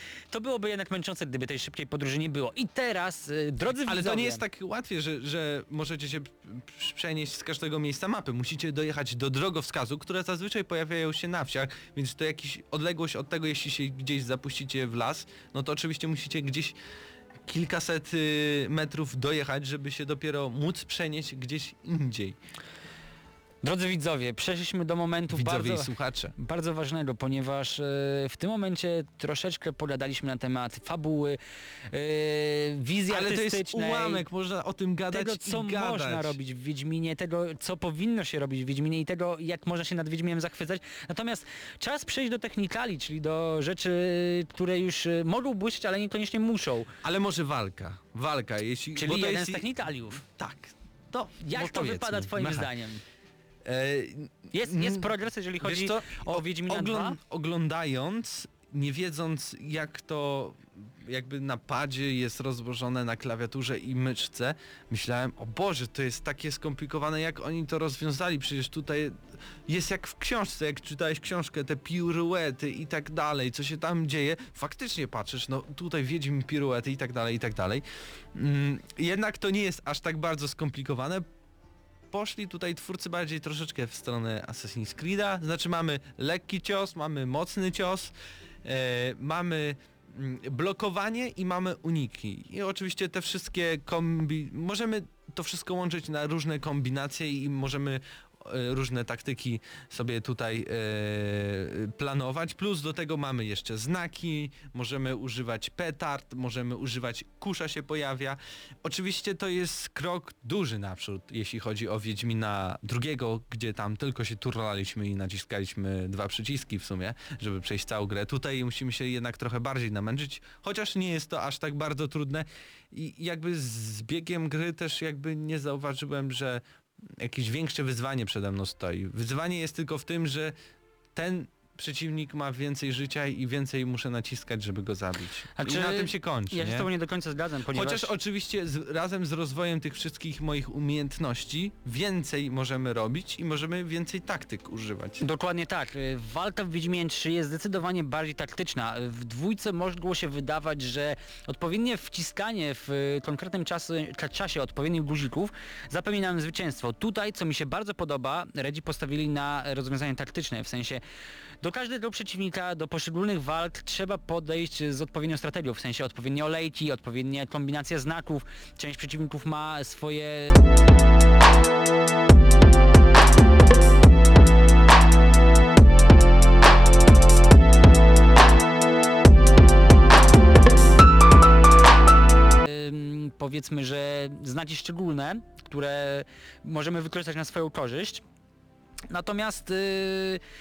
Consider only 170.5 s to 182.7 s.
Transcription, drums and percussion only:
170.55 kick, closed hi-hat
170.77 closed hi-hat
170.88 kick
170.99 closed hi-hat
171.21 closed hi-hat
171.42 clap, closed hi-hat
171.53 closed hi-hat
171.64 closed hi-hat
171.86 closed hi-hat
172.08 closed hi-hat
172.29 kick, closed hi-hat
172.51 closed hi-hat
172.62 kick
172.73 closed hi-hat
172.94 kick, closed hi-hat
173.16 clap, closed hi-hat
173.22 closed hi-hat
173.27 closed hi-hat
173.33 closed hi-hat
173.38 kick, closed hi-hat
173.60 kick, cross-stick, closed hi-hat
173.67 cross-stick, closed hi-hat
173.74 closed hi-hat
173.81 open hi-hat
174.03 kick, closed hi-hat
174.25 closed hi-hat
174.36 kick
174.47 closed hi-hat
174.68 closed hi-hat
174.90 clap, closed hi-hat
175.01 closed hi-hat
175.12 closed hi-hat
175.34 closed hi-hat
175.55 closed hi-hat
175.77 kick, closed hi-hat
175.99 closed hi-hat
176.10 kick
176.21 closed hi-hat
176.42 closed hi-hat
176.64 clap, closed hi-hat
176.86 closed hi-hat
176.93 closed hi-hat
177.00 closed hi-hat
177.08 kick, closed hi-hat
177.15 closed hi-hat
177.22 closed hi-hat
177.29 closed hi-hat, open hi-hat
177.37 closed hi-hat
177.44 closed hi-hat
177.51 kick, closed hi-hat
177.73 closed hi-hat
177.84 kick
177.95 closed hi-hat
178.16 closed hi-hat
178.38 clap, closed hi-hat
178.49 closed hi-hat
178.60 closed hi-hat
178.82 closed hi-hat
179.03 closed hi-hat
179.25 kick, closed hi-hat
179.47 closed hi-hat
179.58 kick
179.68 closed hi-hat
179.90 kick, closed hi-hat
180.12 clap, closed hi-hat
180.17 closed hi-hat
180.23 closed hi-hat
180.28 closed hi-hat
180.34 kick, closed hi-hat
180.55 kick, cross-stick, closed hi-hat
180.63 cross-stick, closed hi-hat
180.70 closed hi-hat
180.77 open hi-hat
180.99 kick, closed hi-hat
181.21 closed hi-hat
181.31 kick, closed hi-hat
181.42 closed hi-hat
181.64 closed hi-hat
181.71 closed hi-hat
181.79 closed hi-hat
181.86 clap, closed hi-hat
182.08 closed hi-hat
182.29 closed hi-hat
182.51 closed hi-hat

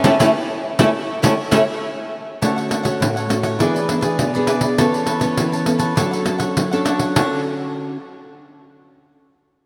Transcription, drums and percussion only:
0.04 pandeiro
0.20 pandeiro
0.79 pandeiro
1.24 pandeiro
1.52 pandeiro
2.42 pandeiro
2.58 pandeiro
2.71 pandeiro
2.85 pandeiro
3.02 pandeiro
3.17 pandeiro
3.30 pandeiro
3.43 pandeiro
3.60 pandeiro
3.76 pandeiro
3.89 pandeiro
4.02 pandeiro
4.19 pandeiro
4.35 pandeiro
4.47 pandeiro
4.61 pandeiro
4.78 pandeiro
4.94 pandeiro
5.07 pandeiro
5.21 pandeiro
5.37 pandeiro
5.53 pandeiro
5.66 pandeiro
5.79 pandeiro
5.97 pandeiro
6.13 pandeiro
6.26 pandeiro
6.40 pandeiro
6.57 pandeiro
6.73 pandeiro
6.86 pandeiro
6.99 pandeiro
7.16 pandeiro

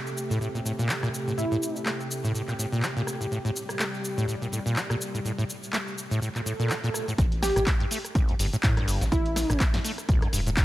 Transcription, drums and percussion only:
0.07 cabasa
0.18 cabasa
0.31 cabasa
0.42 cabasa
0.55 cabasa
0.66 cabasa
0.80 cabasa
0.89 clap, cabasa
1.03 cross-stick, cabasa
1.14 cabasa
1.28 cabasa
1.38 cabasa
1.52 cabasa
1.63 cabasa
1.76 cabasa
1.86 clap, cabasa
2.00 cabasa
2.11 cabasa
2.25 cabasa
2.35 cabasa
2.48 clap, cabasa
2.59 cabasa
2.73 cabasa
2.83 clap, cabasa
2.97 cabasa
3.07 cross-stick, cabasa
3.21 cabasa
3.32 cabasa
3.46 cabasa
3.56 cabasa
3.69 cross-stick, cabasa
3.79 clap, cabasa
3.94 cabasa
4.05 cabasa
4.18 cabasa
4.29 cabasa
4.42 cabasa
4.53 cabasa
4.67 cabasa
4.76 clap, cabasa
4.90 cross-stick, cabasa
5.01 cabasa
5.15 cabasa
5.26 cabasa
5.39 cabasa
5.50 cabasa
5.63 cabasa
5.73 clap, cabasa
5.88 cabasa
5.98 cabasa
6.12 cabasa
6.22 cabasa
6.35 clap, cabasa
6.47 cabasa
6.60 cabasa
6.70 clap, cabasa
6.84 cabasa
6.94 cross-stick, cabasa
7.09 cabasa
7.18 kick, closed hi-hat, cabasa
7.32 closed hi-hat
7.43 cross-stick, snare, open hi-hat, cabasa
7.56 cross-stick, closed hi-hat, cabasa
7.66 kick, clap, closed hi-hat, cabasa
7.80 closed hi-hat
7.91 open hi-hat, cabasa
8.05 cross-stick, closed hi-hat, cabasa
8.15 kick, closed hi-hat, cabasa
8.29 closed hi-hat
8.39 open hi-hat, cabasa
8.53 closed hi-hat, cabasa
8.63 kick, clap, closed hi-hat, cabasa
8.77 cross-stick, closed hi-hat
8.88 open hi-hat, cabasa
9.01 snare, closed hi-hat, cabasa
9.12 kick, closed hi-hat, cabasa
9.26 closed hi-hat
9.36 cross-stick, snare, open hi-hat, cabasa
9.50 cross-stick, closed hi-hat, cabasa
9.60 kick, clap, closed hi-hat, cabasa
9.74 snare, closed hi-hat
9.85 open hi-hat, cabasa
9.98 cross-stick, closed hi-hat, cabasa
10.09 kick, closed hi-hat, cabasa
10.22 cross-stick, closed hi-hat
10.33 open hi-hat, cabasa
10.47 closed hi-hat, cabasa
10.57 kick, clap, closed hi-hat, cabasa

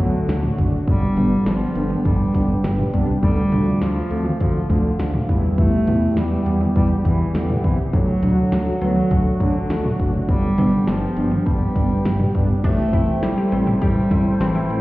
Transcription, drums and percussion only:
0.29 snare, closed hi-hat
0.43 mid tom
0.58 kick, closed hi-hat
0.88 kick, closed hi-hat
1.17 closed hi-hat, mid tom
1.46 snare, closed hi-hat
1.76 closed hi-hat
1.90 mid tom
2.05 kick, closed hi-hat
2.34 kick, closed hi-hat
2.64 snare, closed hi-hat
2.79 mid tom
2.94 kick, closed hi-hat
3.23 kick, closed hi-hat
3.52 closed hi-hat, mid tom
3.82 snare, closed hi-hat
4.11 closed hi-hat
4.26 mid tom
4.40 kick, closed hi-hat
4.70 kick, closed hi-hat
4.99 snare, closed hi-hat
5.14 mid tom
5.29 kick, closed hi-hat
5.58 kick, closed hi-hat
5.87 closed hi-hat, mid tom
6.17 snare, closed hi-hat
6.46 closed hi-hat
6.61 mid tom
6.76 kick, closed hi-hat
7.05 kick, closed hi-hat
7.35 snare, closed hi-hat
7.49 mid tom
7.64 kick, closed hi-hat
7.93 kick, closed hi-hat
8.23 closed hi-hat, mid tom
8.52 snare, closed hi-hat
8.81 closed hi-hat, cowbell
8.96 mid tom
9.11 kick, closed hi-hat
9.40 kick, closed hi-hat
9.70 snare, closed hi-hat
9.85 mid tom
9.99 kick, closed hi-hat
10.29 kick, closed hi-hat
10.58 closed hi-hat, mid tom, cowbell
10.87 snare, closed hi-hat
11.17 closed hi-hat
11.32 mid tom
11.46 kick, closed hi-hat
11.76 kick, closed hi-hat
12.05 snare, closed hi-hat
12.20 mid tom
12.35 kick, closed hi-hat
12.64 kick, closed hi-hat, crash
12.93 kick, closed hi-hat
13.23 snare, closed hi-hat
13.52 closed hi-hat, cowbell
13.67 mid tom
13.82 kick, closed hi-hat
14.11 kick, closed hi-hat
14.41 snare, closed hi-hat
14.70 closed hi-hat

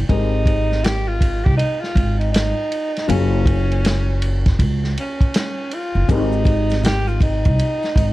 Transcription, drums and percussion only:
0.09 kick, ride
0.46 kick, ride
0.72 snare
0.84 snare, hi-hat pedal, ride
1.21 kick, ride
1.46 kick
1.59 ride
1.84 snare
1.96 kick, ride
2.21 ride
2.34 snare, hi-hat pedal, ride
2.72 ride
2.97 snare, ride
3.09 ride
3.46 kick, ride
3.72 ride
3.85 snare, hi-hat pedal, ride
4.22 ride
4.46 kick, snare, ride
4.59 kick, ride
4.84 snare
4.98 ride
5.21 kick, ride
5.34 snare, hi-hat pedal, ride
5.71 ride
6.09 kick, ride, maracas
6.32 maracas
6.45 kick, ride, maracas
6.70 snare, ride, maracas
6.83 snare, hi-hat pedal, ride, low conga, maracas
7.08 maracas
7.20 kick, ride, low conga, maracas
7.45 kick, ride, maracas
7.59 ride, maracas
7.83 snare, maracas
7.96 kick, ride, maracas

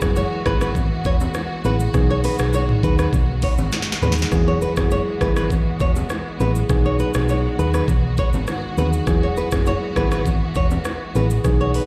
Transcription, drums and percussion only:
0.01 kick, cross-stick, low bongo, shaker
0.16 high bongo, shaker
0.46 kick, cross-stick, high bongo, shaker
0.61 cross-stick, shaker
0.75 kick, low conga, shaker
1.05 kick, shaker
1.20 low bongo, shaker
1.34 cross-stick, high bongo, shaker
1.64 low bongo, low conga, shaker
1.80 shaker
1.94 kick, cross-stick, low conga, shaker
2.24 open hi-hat, low bongo, shaker
2.39 cross-stick, shaker
2.53 high bongo, shaker
2.69 mid tom
2.83 kick, high bongo, shaker
2.99 cross-stick, shaker
3.13 kick, low conga, shaker
3.42 kick, open hi-hat, shaker
3.58 low bongo, shaker
3.72 snare, high bongo, shaker
3.82 snare
3.92 snare
4.02 mid tom, high bongo, low bongo, low conga, shaker
4.12 snare
4.18 shaker
4.22 snare
4.32 kick, cross-stick, low conga, shaker
4.62 shaker
4.76 kick, cross-stick, low bongo, shaker
4.91 high bongo, shaker
5.21 kick, cross-stick, high bongo, shaker
5.36 cross-stick, shaker
5.50 kick, low conga, shaker
5.80 kick, shaker
5.96 low bongo, shaker
6.10 cross-stick, high bongo, shaker
6.40 low bongo, low conga, shaker
6.55 shaker
6.70 kick, cross-stick, low conga, shaker
6.99 shaker
7.14 cross-stick, low bongo, shaker
7.29 high bongo, shaker
7.59 high bongo, shaker
7.74 cross-stick, shaker
7.88 kick, low conga, shaker
8.17 kick, shaker
8.33 low bongo, shaker
8.47 cross-stick, high bongo, shaker
8.78 low bongo, low conga, shaker
8.93 shaker
9.07 kick, cross-stick, low conga, shaker
9.37 shaker
9.52 kick, cross-stick, low bongo, shaker
9.66 high bongo, shaker
9.96 kick, cross-stick, high bongo, shaker
10.11 cross-stick, shaker
10.26 kick, low conga, shaker
10.55 kick, shaker
10.71 low bongo, shaker
10.85 cross-stick, high bongo, shaker
11.15 low bongo, low conga, shaker
11.30 shaker
11.44 kick, cross-stick, low conga, shaker
11.74 open hi-hat, shaker

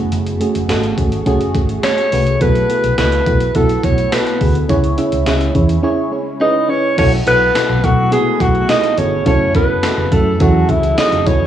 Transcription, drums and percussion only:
0.12 closed hi-hat
0.27 closed hi-hat
0.41 closed hi-hat
0.55 closed hi-hat
0.69 snare, closed hi-hat
0.84 closed hi-hat
0.98 kick, closed hi-hat
1.12 closed hi-hat
1.26 kick, closed hi-hat
1.41 closed hi-hat
1.55 kick, closed hi-hat
1.69 closed hi-hat
1.83 snare, closed hi-hat
1.98 closed hi-hat
2.12 open hi-hat
2.27 closed hi-hat
2.41 kick, closed hi-hat
2.55 closed hi-hat
2.70 closed hi-hat
2.84 closed hi-hat
2.98 snare, closed hi-hat
3.12 closed hi-hat
3.26 kick, closed hi-hat
3.40 closed hi-hat
3.55 kick, closed hi-hat
3.69 closed hi-hat
3.83 kick, closed hi-hat
3.98 closed hi-hat
4.12 snare, closed hi-hat
4.26 closed hi-hat
4.41 kick, open hi-hat
4.55 closed hi-hat
4.69 kick, closed hi-hat
4.84 closed hi-hat
4.98 closed hi-hat
5.12 closed hi-hat
5.26 snare, closed hi-hat
5.41 closed hi-hat
5.55 kick, closed hi-hat
5.69 closed hi-hat
6.98 kick, closed hi-hat, crash
7.26 closed hi-hat
7.55 snare, closed hi-hat, tambourine
7.83 kick, closed hi-hat
8.12 closed hi-hat
8.40 kick, closed hi-hat
8.55 closed hi-hat
8.69 snare, closed hi-hat, tambourine
8.84 closed hi-hat
8.98 closed hi-hat
9.26 kick, closed hi-hat
9.55 kick, closed hi-hat
9.83 snare, closed hi-hat, tambourine
10.12 kick, closed hi-hat
10.40 kick, closed hi-hat
10.69 kick, closed hi-hat
10.83 closed hi-hat
10.98 snare, closed hi-hat, tambourine
11.12 closed hi-hat
11.26 kick, closed hi-hat

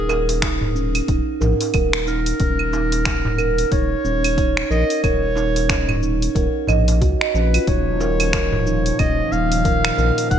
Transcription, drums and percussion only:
0.09 darbuka ka, darbuka tek, claves, shaker
0.29 open hi-hat, darbuka tek, shaker
0.42 finger snap, kick, open hi-hat, darbuka tek, shaker
0.61 darbuka ka, darbuka dum
0.76 shaker
0.95 open hi-hat, claves, shaker
1.08 kick, open hi-hat, shaker
1.41 darbuka tek, darbuka dum, shaker
1.61 open hi-hat, darbuka ka, shaker
1.74 kick, open hi-hat, claves, shaker
1.93 finger snap
2.07 darbuka ka, shaker
2.26 open hi-hat, shaker
2.40 kick, open hi-hat, shaker
2.59 claves
2.73 darbuka ka, darbuka tek, shaker
2.92 open hi-hat, darbuka tek, shaker
3.05 finger snap, kick, open hi-hat, darbuka tek, shaker
3.25 darbuka ka, darbuka dum
3.38 claves, shaker
3.58 open hi-hat, shaker
3.72 kick, open hi-hat, shaker
4.05 darbuka ka, shaker
4.24 open hi-hat, claves, shaker
4.38 kick, open hi-hat, shaker
4.57 finger snap
4.71 shaker
4.90 open hi-hat, shaker
5.04 kick, open hi-hat, claves, shaker
5.36 darbuka ka, darbuka tek, shaker
5.56 open hi-hat, darbuka tek, shaker
5.69 finger snap, kick, open hi-hat, darbuka tek, shaker
5.88 darbuka ka, darbuka dum, claves
6.03 shaker
6.22 open hi-hat, shaker
6.36 kick, open hi-hat, shaker
6.67 darbuka tek, darbuka dum, claves, shaker
6.88 open hi-hat, darbuka ka, shaker
7.02 kick, open hi-hat, shaker
7.21 finger snap
7.35 darbuka ka, shaker
7.54 open hi-hat, claves, shaker
7.67 kick, open hi-hat, shaker
8.00 darbuka ka, darbuka tek, shaker
8.20 open hi-hat, darbuka tek, claves, shaker
8.33 finger snap, kick, open hi-hat, darbuka tek, shaker
8.52 darbuka ka, darbuka dum
8.67 shaker
8.86 open hi-hat, shaker
8.99 kick, open hi-hat, claves, shaker
9.32 darbuka ka, shaker
9.52 open hi-hat, shaker
9.65 kick, open hi-hat, shaker
9.85 finger snap, claves
9.98 shaker
10.18 open hi-hat, shaker
10.31 kick, open hi-hat, shaker

